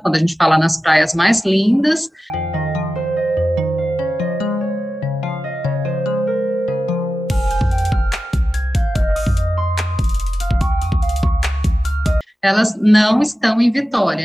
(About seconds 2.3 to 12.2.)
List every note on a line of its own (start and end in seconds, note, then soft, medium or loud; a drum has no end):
2.30 3.36 F2 medium
2.30 2.53 D#3 medium
2.30 3.78 F5 medium
2.30 3.68 G5 medium
2.53 3.56 D#3 medium
2.53 3.16 D#5 medium
2.75 3.78 F3 medium
2.95 4.05 C5 medium
3.16 4.19 D#5 medium
3.37 3.99 F2 medium
3.57 3.99 D#3 medium
3.78 5.22 F5 medium
3.99 5.01 C#3 medium
3.99 4.61 C#5 medium
4.20 5.22 F3 medium
4.20 5.44 D#5 medium
4.40 5.44 G#3 medium
4.61 5.64 C#5 medium
5.02 5.63 C#3 medium
5.23 5.84 F3 medium
5.23 6.89 F5 medium
5.44 7.22 D#5 medium
5.64 6.67 C#3 loud
5.64 5.91 C#5 medium
5.85 6.87 F3 medium
5.85 7.83 C5 medium
6.06 7.09 G#3 medium
6.27 8.39 A#4 medium
6.68 7.30 C#3 medium
6.68 7.57 G#4 medium
6.88 7.30 F3 medium
7.30 7.60 F1 loud
7.30 7.69 G#5 loud
7.30 7.92 F6 medium
7.30 kick loud
7.30 closed hi-hat medium
7.30 crash loud
7.51 8.60 G6 medium
7.51 closed hi-hat medium
7.61 7.91 F2 loud
7.61 kick loud
7.71 8.10 G5 loud
7.71 closed hi-hat soft
7.78 closed hi-hat medium
7.85 closed hi-hat medium
7.92 8.12 F1 loud
7.92 8.95 F6 medium
7.92 kick loud
8.13 clap loud
8.13 closed hi-hat medium
8.33 8.73 C2 loud
8.33 kick loud
8.33 closed hi-hat medium
8.54 8.81 G#6 medium
8.54 closed hi-hat medium
8.75 8.95 G#1 loud
8.75 8.94 F5 medium
8.75 9.80 G6 medium
8.75 kick loud
8.75 closed hi-hat loud
8.95 9.18 F1 loud
8.95 9.34 D#5 loud
8.95 10.05 F6 medium
8.95 kick loud
8.95 closed hi-hat medium
9.15 9.26 G#1 loud
9.15 9.78 D#6 medium
9.15 open hi-hat medium
9.26 9.96 F2 loud
9.26 kick medium
9.37 9.76 D#5 medium
9.37 closed hi-hat medium
9.57 10.67 C6 medium
9.78 10.81 D#6 medium
9.78 clap loud
9.78 closed hi-hat medium
9.99 10.49 F1 loud
9.99 kick loud
9.99 closed hi-hat medium
10.04 closed hi-hat medium
10.09 closed hi-hat medium
10.14 closed hi-hat medium
10.20 closed hi-hat medium
10.26 closed hi-hat medium
10.33 closed hi-hat soft
10.40 10.60 F5 medium
10.40 11.50 F6 medium
10.40 closed hi-hat loud
10.51 10.60 D#1 loud
10.51 kick loud
10.61 10.83 C#2 loud
10.61 11.00 G5 loud
10.61 11.22 C#6 medium
10.61 kick loud
10.61 closed hi-hat medium
10.82 10.91 F2 loud
10.82 11.99 D#6 medium
10.82 closed hi-hat medium
10.92 11.22 C#2 loud
10.92 kick loud
11.02 11.41 F5 medium
11.02 closed hi-hat soft
11.09 closed hi-hat medium
11.16 closed hi-hat medium
11.23 11.63 C#2 loud
11.23 12.21 C#6 medium
11.23 kick loud
11.44 clap loud
11.44 closed hi-hat medium
11.64 12.04 C#2 loud
11.64 kick loud
11.64 closed hi-hat medium
11.85 12.21 F6 medium
11.85 closed hi-hat medium
12.06 12.21 C#2 loud
12.06 12.21 D#5 medium
12.06 12.21 D#6 medium
12.06 kick loud
12.06 closed hi-hat loud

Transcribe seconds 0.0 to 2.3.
quando a gente fala nas praias mais lindas,